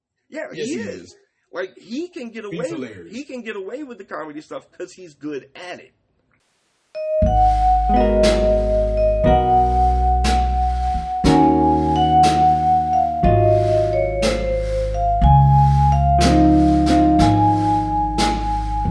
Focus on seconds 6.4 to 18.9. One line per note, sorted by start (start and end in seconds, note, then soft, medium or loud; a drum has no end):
6.95 7.25 D#5 medium
7.22 9.20 G#1 medium
7.22 brush sweep soft
7.26 7.96 F#5 medium
7.89 11.23 G#3 soft
7.94 9.23 B3 soft
7.94 9.25 F#4 soft
7.94 8.96 D#5 medium
8.00 9.25 A#4 soft
8.23 brush sweep soft
8.23 snare soft
8.23 hi-hat pedal soft
8.97 9.27 D#5 medium
9.23 10.89 B1 medium
9.23 11.24 B3 soft
9.23 11.25 F#4 soft
9.23 11.25 A#4 soft
9.23 brush sweep soft
9.28 11.32 F#5 medium
10.24 brush sweep soft
10.24 snare soft
10.24 hi-hat pedal soft
10.94 muted upright bass stroke soft
11.24 13.18 D#2 medium
11.24 13.23 D#3 soft
11.24 13.23 C#4 soft
11.24 13.23 F#4 soft
11.24 13.23 A#4 soft
11.24 brush sweep soft
11.24 snare soft
11.28 11.91 G#5 medium
11.96 12.96 F#5 medium
12.23 brush sweep soft
12.23 snare soft
12.23 hi-hat pedal soft
12.93 13.24 F5 medium
13.22 15.17 G#1 medium
13.22 15.21 F#3 soft
13.22 15.21 F4 soft
13.22 13.94 D#5 medium
13.22 brush sweep soft
13.93 14.24 C#5 medium
14.22 14.93 C5 medium
14.22 brush sweep soft
14.22 snare soft
14.22 hi-hat pedal soft
14.94 15.24 F5 medium
15.20 17.15 C#2 medium
15.20 15.92 G#5 medium
15.20 brush sweep soft
15.92 16.90 F5 medium
16.19 16.86 F3 soft
16.19 brush sweep soft
16.19 snare soft
16.19 hi-hat pedal medium
16.25 16.88 C4 soft
16.30 16.89 D#4 medium
16.86 18.90 F3 soft
16.86 18.90 C4 soft
16.86 snare soft
16.91 18.90 D#4 soft
16.91 17.21 F5 medium
17.19 18.81 G#1 medium
17.19 18.90 G#5 medium
17.19 brush sweep soft
17.19 snare soft
18.18 brush sweep soft
18.18 snare soft
18.18 hi-hat pedal soft
18.85 18.90 A1 medium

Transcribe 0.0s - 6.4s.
yeah, Yes, he, he is. is. Like he can get away. He's hilarious. He can get away with the comedy stuff because he's good at it.